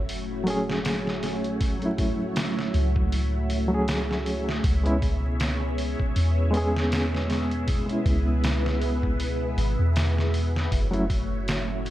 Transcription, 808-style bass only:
Already playing: F#1
1.44 G#1
2.74 C#2
4.64 C#2
6.16 E2
8.06 C#2
9.57 G#1
9.79 E2
10.72 F#1

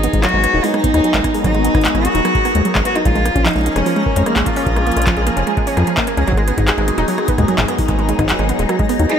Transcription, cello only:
Already playing: D#4
0.24 F#4
0.64 D#4
1.45 D#4
2.05 F#4
2.85 F#4
2.96 D#4
3.06 F4
3.46 D#4
3.76 C#4
4.17 G#3
4.27 A#3
4.47 F4
9.09 D#4

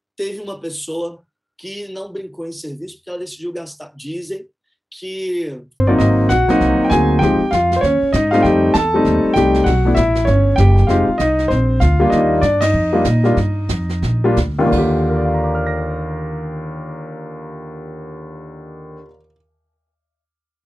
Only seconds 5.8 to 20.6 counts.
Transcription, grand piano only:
5.87 F#3 A#3 C4 D4 D#4 D5
5.98 D#4 D#5
6.29 F#4 F#5
6.48 F#3 A#3 C4 D#4
6.84 G5
6.90 F#3 A#3 C4 D#4 G#4 G#5
7.19 F3 G#3 G4 G5
7.23 C4 D#4
7.51 F4 F5
7.76 C5
7.81 C#4 C#5
8.13 D#4 D#5
8.31 G3 A3 C4 D#4 F4 F5
8.42 G4 G5
8.74 A4 A5
8.94 G3 A3 C4 D#4
9.34 G3 A3 C4 G4 G5
9.38 D#4
9.64 F#4 F#5
9.85 A3 B3 D4 E4
9.95 E4 E5
10.25 C#4 C#5
10.56 G4 G5
10.87 G#3 C4 D#4 F4 G4 F5
11.18 D#4 D#5
11.48 C4 C5
11.80 F4 F5
12.00 G3 A#3 D4 F4
12.10 D#4 D#5
12.41 D4 D5
12.61 D#4 D#5
12.93 G3 A#3 D4 F4
13.24 G3 A#3 D4 F4
14.24 G3 A#3 D4 F4
14.59 D#2 G3 A#3 D4 F4
14.66 D#2
14.70 D3
14.74 F4 G4
15.09 A#4
15.17 D5
15.25 F5
15.34 A#5
15.44 D6
15.55 F6
15.67 A#6

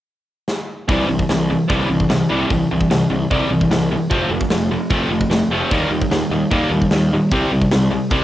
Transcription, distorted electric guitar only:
0.88 C3 E3 G3
1.09 C3 E3
1.30 C3 E3
1.50 C3 E3
1.68 C3 E3 G3
1.89 C3 E3
2.10 C3 E3
2.29 C3 E3 G3
2.50 C3 E3
2.71 C3 E3
2.90 C3 E3
3.10 C3 E3
3.31 C3 E3 G3
3.51 C3 E3
3.71 C3 E3
3.91 C3 E3
4.10 F3 A3 C4
4.31 F3 A3
4.51 F3 A3
4.71 F3 A3
4.90 F3 A3 C4
5.10 F3 A3
5.30 F3 A3
5.51 F3 A3 C4
5.71 D#3 G3 A#3
5.91 D#3 G3
6.11 D#3 G3
6.32 D#3 G3
6.51 D#3 G3 A#3
6.72 D#3 G3
6.93 D#3 G3
7.13 D#3 G3
7.32 C3 G3 C4
7.52 C3 G3
7.71 C3 G3
7.91 C3 G3
8.11 C3 G3 C4

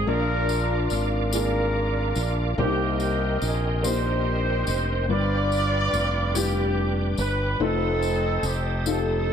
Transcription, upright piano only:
0.07 A#2 A#3 D4 F4 D5
1.33 A#3 D4 F4 G#4
2.57 C3 A#3 D4 G4 C5
2.64 D#4
3.82 A#3 D4 G4 C5
3.89 D#4
5.08 G2 G3 D4 F4 B4
6.34 G3 D4 F4 G4
7.59 A3 D#4 F4 C5
8.85 A3 D#4 F4 G4
8.94 A4

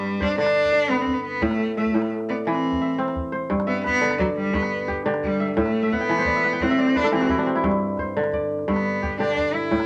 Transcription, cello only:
Already playing: G3
0.22 D4
0.39 D4
0.90 B3
1.02 C4
1.14 B3
1.25 B3
1.43 A3
1.77 A3
2.29 B3
2.46 C4
3.67 B3
3.85 B3
4.20 F#3
4.37 G3
4.55 B3
5.24 G3
5.57 A3
5.93 B3
6.62 C4
6.97 D4
7.14 C4
8.69 B3
9.20 D4
9.54 E4

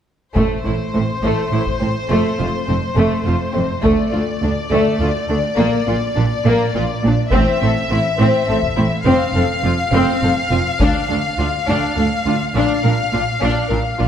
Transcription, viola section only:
0.37 A3
0.66 A3
0.95 A3
1.24 A3
1.54 A3
1.82 A3
2.10 A3
2.39 A3
2.68 A3
2.97 A3
3.26 A3
3.54 A3
3.84 A3
4.14 A3
4.42 A3
4.72 A3
5.00 A3
5.29 A3
5.59 A#3
5.88 A#3
6.16 A#3
6.45 A#3
6.74 A#3
7.03 A#3
7.32 C4
7.61 C4
7.90 C4
8.19 C4
8.48 C4
8.77 C4
9.05 C4
9.36 C4
9.65 C4
9.93 C4
10.22 C4
10.51 C4
10.81 D4
11.10 D4
11.40 D4
11.69 D4
11.98 D4
12.27 D4
12.56 D4
12.86 D4
13.13 D4
13.42 D4
13.71 D4
13.99 D4

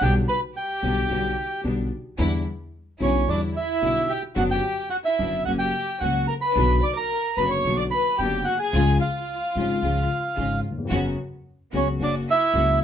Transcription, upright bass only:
0.01 B1
0.83 B1
1.10 B1
1.64 B1
2.19 E2
3.00 B1
3.29 E2
3.82 B1
4.36 F#1
5.19 F#1
5.46 F#1
6.01 C#2
6.56 B1
7.37 F#1
7.65 B1
8.19 F#1
8.73 C#2
9.55 G#1
9.82 C#2
10.37 G#1
10.91 F#1
11.73 C#2
12.00 F#1
12.54 C#2

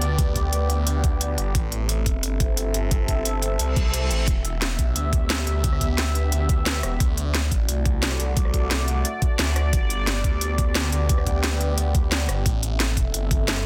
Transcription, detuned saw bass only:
0.02 D2
0.53 D2
0.87 D2
1.38 G1
1.55 A1
2.06 E1
2.23 G1
2.74 G1
3.25 G1
3.60 C2
4.11 A1
4.28 E1
4.79 B1
4.96 D2
5.47 D2
5.98 D2
6.32 D2
6.83 E1
7.00 D2
7.51 A1
7.69 C2
8.20 C2
8.71 C2
9.39 D2
9.73 G1
10.24 D2
10.41 D2
10.92 D2
11.44 D2
11.78 D2
12.29 G1
12.46 A1
12.97 E1
13.14 G1

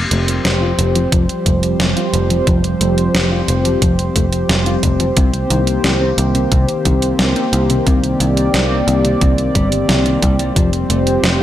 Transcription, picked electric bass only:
0.11 F1
0.45 F1
0.79 F1
1.12 F1
1.46 F1
1.80 F1
2.13 F1
2.47 F1
2.81 F1
3.15 F1
3.48 F1
3.82 F1
4.16 F1
4.49 F1
4.83 F1
5.17 C2
5.50 C2
5.84 C2
6.18 C2
6.52 C2
6.85 C2
7.19 C2
7.53 C2
7.87 C2
8.20 C2
8.54 C2
8.88 C2
9.21 C2
9.55 G1
9.89 C2
10.23 C2
10.56 F1
10.90 F1
11.23 F1

